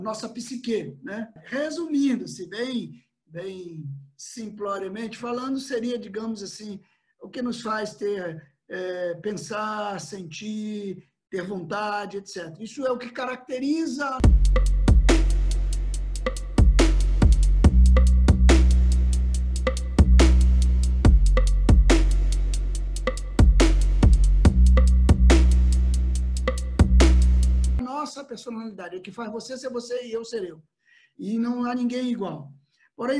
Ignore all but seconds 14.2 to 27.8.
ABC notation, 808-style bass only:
X:1
M:4/4
L:1/8
Q:1/4=141
K:F#mix
V:1 name="808-style bass" clef=bass
F,,,3 F,,,4- F,,,- | F,,,3 F,,,3 F,,,2 | B,,,3 B,,,4- B,,,- | B,,,3 B,,,4- B,,, |
F,,,3 F,,,4- F,,,- | F,,,3 F,,,3 F,,,2 | B,,,3 B,,,4- B,,,- | B,,,3 B,,,4- B,,, |]